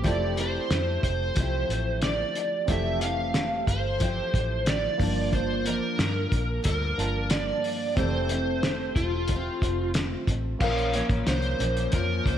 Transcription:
0.02 fingered electric bass F1, steel-string acoustic guitar F3 A3 E4 G4, synth keys C4 E4 G4, electric slide guitar D5, kick, closed hi-hat
0.07 synth keys A4
0.35 steel-string acoustic guitar A3 E4 G4, electric slide guitar C5, closed hi-hat
0.70 fingered electric bass F2, snare, closed hi-hat
1.03 fingered electric bass F1, electric slide guitar C5, kick, closed hi-hat
1.34 fingered electric bass C2, steel-string acoustic guitar F3 A3, kick, closed hi-hat
1.39 steel-string acoustic guitar E4 G4
1.69 fingered electric bass A1, closed hi-hat
2.02 electric slide guitar D5, snare, closed hi-hat
2.35 closed hi-hat
2.66 fingered electric bass F1, synth keys E3 C4 G4, steel-string acoustic guitar F3 A3 E4 G4, electric slide guitar E5, kick, closed hi-hat
2.71 synth keys A4
3.01 steel-string acoustic guitar A3 G4, electric slide guitar F5, closed hi-hat
3.34 snare, closed hi-hat
3.67 fingered electric bass G1, electric slide guitar C5, kick, closed hi-hat
3.99 steel-string acoustic guitar F3 A3 E4 G4, kick, closed hi-hat
4.34 fingered electric bass A1, kick, closed hi-hat
4.66 electric slide guitar D5, snare, closed hi-hat
4.98 fingered electric bass G1, steel-string acoustic guitar F3 A#3 D4, synth keys A#3 D4 F4, kick, open hi-hat
5.02 steel-string acoustic guitar G2, synth keys A5
5.33 electric slide guitar C5, kick, closed hi-hat
5.65 steel-string acoustic guitar F3 A#3 D4, electric slide guitar A#4, closed hi-hat
5.99 fingered electric bass G2, snare, closed hi-hat
6.32 fingered electric bass A#1, kick, closed hi-hat
6.63 fingered electric bass D2, steel-string acoustic guitar G2 F3, electric slide guitar A#4, kick, closed hi-hat
6.68 steel-string acoustic guitar A#3 D4
6.98 fingered electric bass G1, synth keys A#3 D4 F4 A5, closed hi-hat
7.30 electric slide guitar D5, snare, closed hi-hat
7.64 open hi-hat
7.95 fingered electric bass F1, steel-string acoustic guitar F2 E3 A3, synth keys C4 G4 E5, electric slide guitar C5, kick, closed hi-hat
7.99 steel-string acoustic guitar C4, synth keys A4
8.29 steel-string acoustic guitar A3 C4, closed hi-hat
8.63 snare, closed hi-hat
8.96 fingered electric bass E1, electric slide guitar F4, kick, closed hi-hat
9.28 kick, closed hi-hat
9.34 steel-string acoustic guitar A3 C4
9.62 fingered electric bass F1, kick, closed hi-hat
9.94 snare, closed hi-hat
10.27 fingered electric bass A1, kick, closed hi-hat
10.59 fingered electric bass A#1, steel-string acoustic guitar A#2 F3, synth keys A#3 C#4 F4, electric slide guitar F5, kick, crash
10.63 steel-string acoustic guitar A#3 C#4, synth keys A#4
10.78 closed hi-hat
10.92 steel-string acoustic guitar A#3 C#4, electric slide guitar C#5, closed hi-hat
10.97 steel-string acoustic guitar F3
11.09 fingered electric bass A1, kick, closed hi-hat
11.27 fingered electric bass C2, electric slide guitar C5, snare, closed hi-hat
11.42 closed hi-hat
11.59 fingered electric bass A#1, steel-string acoustic guitar F3 A#3 C#4, closed hi-hat
11.77 closed hi-hat
11.92 fingered electric bass F2, steel-string acoustic guitar F3 A#3, electric slide guitar A#4, kick, closed hi-hat
11.96 steel-string acoustic guitar C#4
12.26 fingered electric bass C#2, electric slide guitar C5, kick, closed hi-hat

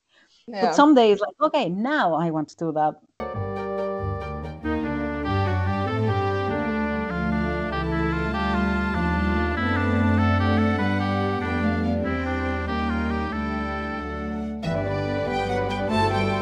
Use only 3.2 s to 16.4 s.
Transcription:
Already playing: bassoon F#3, clarinet C5, oboe D5
3.34 double bass section G1, cello section G2, french horn section G3, bassoon G3, clarinet A#4, oboe D5
3.57 viola section A#4, violin section D5 G5
3.78 viola section A#4, violin section D5 G5
3.99 double bass section D2, cello section G2
4.20 cello section D2, viola section A#4, violin section D5 G5
4.42 cello section D#2, viola section A#4, violin section D5 G5
4.63 double bass section D#2, viola section D#3, french horn section D#3, cello section A#3, violin section D#4, oboe D#4
4.84 double bass section D2, viola section D3, french horn section D3, oboe D4, violin section D4
5.25 double bass section G2, viola section G3, french horn section G3, cello section D4, violin section G4, oboe G4
5.46 double bass section F#2, viola section F#3, french horn section F#3, violin section F#4, oboe F#4
5.66 double bass section G2, viola section G3, french horn section G3, violin section G4, oboe G4
5.86 double bass section A2, viola section A3, french horn section A3, cello section C4, oboe A4, violin section A4
6.07 double bass section G2, viola section G3, french horn section G3, violin section G4, oboe G4
6.48 double bass section D2, french horn section D3, viola section D3, cello section A#3, violin section D4, oboe D4
6.69 cello section A3
6.89 cello section G3
7.10 double bass section D2, cello section F3, viola section A3, french horn section A3 F4, violin section D4 F5, oboe F4
7.32 oboe D4
7.71 double bass section C#2, cello section E3, viola section A3, violin section E4 A5, french horn section E4, oboe G4
7.92 oboe E4
8.13 oboe F4
8.32 double bass section D2, cello section G3, viola section G3, violin section F4, french horn section F4, oboe G4
8.54 oboe F4
8.94 double bass section D#2, cello section F3, viola section F3, oboe D4, violin section F4
9.14 cello section G3
9.35 cello section A3
9.55 double bass section F#2, viola section A3, french horn section A3 C4, cello section B3, violin section D4 A5, oboe E4
9.77 oboe D4
10.19 cello section A3, viola section A3, oboe A4, violin section F#5
10.40 oboe G4
10.58 oboe A4
10.78 double bass section G2, viola section G3, cello section G3, french horn section G3 B3, oboe B4
11.00 oboe G4
11.41 double bass section F2, viola section A3, cello section B3, oboe D4, violin section D4 G5
11.63 cello section A3, violin section F5
11.83 cello section B3, violin section F5
12.04 double bass section E2, viola section G3, cello section C4, violin section C4 G5, french horn section C4, oboe E4
12.26 oboe D4
12.68 double bass section D#2, viola section G3, cello section A#3, french horn section C#4, violin section D#4 G5, oboe G4
12.90 oboe F4
13.11 oboe G4
13.32 double bass section D2, french horn section G3 D4, viola section G3, cello section A3, violin section E4 G5, oboe A4
13.98 double bass section D2, french horn section F#3, viola section A3, violin section D4 F#5
14.63 double bass section G1, french horn section E3, cello section E3, bassoon G3, viola section B3 B4, clarinet G4, violin section B4 E5, oboe B4, flute E5
14.75 viola section D4 D5
14.84 cello section D3, french horn section D3, viola section B3 B4, flute D5, violin section D5
14.96 viola section D4 D5
15.07 viola section B3 B4
15.17 viola section D4 D5
15.27 double bass section G1, cello section G3, french horn section G3, bassoon B3, viola section B3 B4, flute G5, violin section G5
15.39 viola section D4 D5
15.47 cello section F#3, french horn section F#3, viola section B3 B4, flute F#5, violin section F#5
15.59 viola section D4 D5
15.68 cello section G3, french horn section G3, viola section B3 B4, flute G5, violin section G5
15.79 viola section D4 D5
15.88 double bass section G1, cello section A3, french horn section A3, bassoon A3, clarinet F#4, viola section G4 C5, violin section A4 A5, oboe A4, flute A5
16.01 viola section E4 A4
16.09 cello section G3, french horn section G3, viola section G4 C5, flute G5, violin section G5
16.21 viola section E4 A4
16.31 viola section G4 C5

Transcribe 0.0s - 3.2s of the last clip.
yeah. But some days, like, okay, now I want to do that,